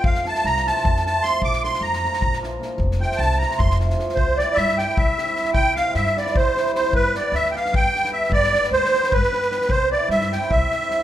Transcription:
<<
  \new Staff \with { instrumentName = "Accordion" } { \time 7/8 \key f \major \tempo 4 = 152 f''8 a''8 bes''8 a''4 a''8 c'''8 | d'''8 c'''8 bes''4. r4 | r8 g''8 a''8 bes''8 c'''8 r4 | \key c \major c''8 d''8 e''8 g''8 e''4. |
g''8 f''8 e''8 d''8 c''4 c''8 | b'8 d''8 e''16. g''32 f''8 g''4 e''8 | d''4 c''4 b'4. | c''8 d''8 e''8 g''8 e''4. | }
  \new Staff \with { instrumentName = "Hammered dulcimer" } { \time 7/8 \key f \major r8 <f a c' f'>8 r8 <f a c' f'>8 r8 <f a c' f'>8 <f a c' f'>8 | r8 <f bes d' f'>8 r8 <f bes d' f'>8 r8 <f bes d' f'>8 <f bes d' f'>8 | r8 <f a c' f'>8 r8 <f a c' f'>8 r8 <f a c' f'>8 <f a c' f'>8 | \key c \major r8 <g c' e' g'>8 r8 <g c' e' g'>8 r8 <g c' e' g'>8 <g c' e' g'>8 |
r8 <g c' e' g'>8 r8 <g c' e' g'>8 r8 <g c' e' g'>8 <g c' e' g'>8 | r8 <g b d' g'>8 r8 <g b d' g'>8 r8 <g b d' g'>8 <g b d' g'>8 | r8 <g b d' g'>8 r8 <g b d' g'>8 r8 <g b d' g'>8 <g b d' g'>8 | r8 <g c' e' g'>8 r8 <g c' e' g'>8 r8 <g c' e' g'>8 <g c' e' g'>8 | }
  \new Staff \with { instrumentName = "Upright bass" } { \clef bass \time 7/8 \key f \major f,4 c,4 f,4. | bes,,4 f,4 bes,,4. | f,,4 c,4 f,,4. | \key c \major c,4 g,4 c,8 r4 |
c,4 g,4 c,8 r4 | g,,4 d,4 g,,8 r4 | g,,4 d,4 g,,8 r4 | c,4 g,4 c,8 r4 | }
  \new DrumStaff \with { instrumentName = "Drums" } \drummode { \time 7/8 bd16 sn16 sn16 sn16 sn16 sn16 sn16 sn16 bd16 sn16 sn8 sn8 | bd16 sn16 sn16 sn16 sn16 sn16 sn16 sn16 bd16 sn16 sn8 sn8 | bd16 sn16 sn16 sn16 sn16 sn16 sn16 sn16 bd16 sn16 sn16 sn16 sn16 sn16 | bd8 sn8 sn16 sn16 sn16 sn16 bd8 sn16 sn16 sn16 sn16 |
bd8 sn8 sn16 sn16 sn16 sn16 bd8 sn16 sn16 sn16 sn16 | bd8 sn8 sn16 sn16 sn16 sn16 bd8 sn16 sn8 sn16 | bd16 sn16 sn16 sn16 sn16 sn16 sn16 sn16 bd16 sn16 sn16 sn16 sn16 sn16 | bd4 sn16 sn16 sn16 sn16 bd8 sn16 sn16 sn16 sn16 | }
>>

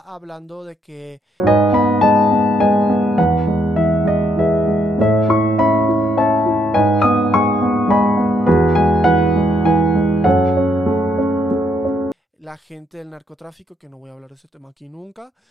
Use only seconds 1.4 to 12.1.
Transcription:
<<
  \new Staff \with { instrumentName = "Grand piano" } { \time 3/4 \key e \major \tempo 4 = 102 << { dis''8 b''8 a''4 gis''4 | fis''4 e''8 dis''8 e''8. r16 | e''8 cis'''8 b''4 a''4 | gis''8 dis'''8 cis'''4 b''4 |
b'8 gis''8 fis''4 gis''4 | fis''2 r4 | } \\ { <b' gis''>4 dis''4 <b' dis''>4 | b'4. r8 <gis' b'>4 | <a' cis''>4 e''4 <cis'' e''>4 | <b' dis''>4 gis''4 <dis'' gis''>4 |
<fis' gis'>4 b'4 b'4 | <a' cis''>2 r4 | } >> }
  \new Staff \with { instrumentName = "Grand piano" } { \clef bass \time 3/4 \key e \major gis,8 b8 gis8 b8 gis8 b8 | e,8 gis8 e8 gis8 e8 gis8 | a,8 e'8 cis'8 e'8 cis'8 e'8 | gis,8 b8 gis8 b8 gis8 b8 |
e,8 gis8 e8 gis8 e8 gis8 | fis,8 cis'8 a8 cis'8 a8 cis'8 | }
>>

